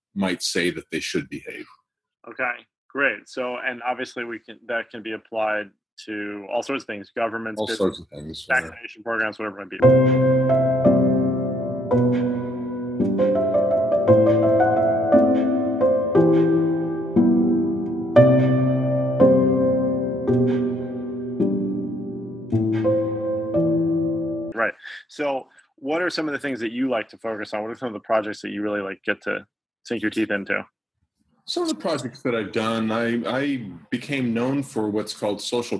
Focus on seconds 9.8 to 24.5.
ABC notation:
X:1
M:6/8
L:1/16
Q:3/8=57
K:Gmix
V:1 name="Felt piano"
c4 e2 d6 | B6 z c e d e d | c d e ^f e2 d4 c2 | G8- G2 z2 |
d6 c6 | G8- G2 z2 | z2 c4 d6 |]
V:2 name="Felt piano" clef=bass
C,6 [G,CG]6 | B,,6 [G,DG]6 | A,,6 [A,CE]6 | E,6 [G,B,E]6 |
C,6 [G,CG]6 | B,,6 [G,DG]6 | A,,6 E,6 |]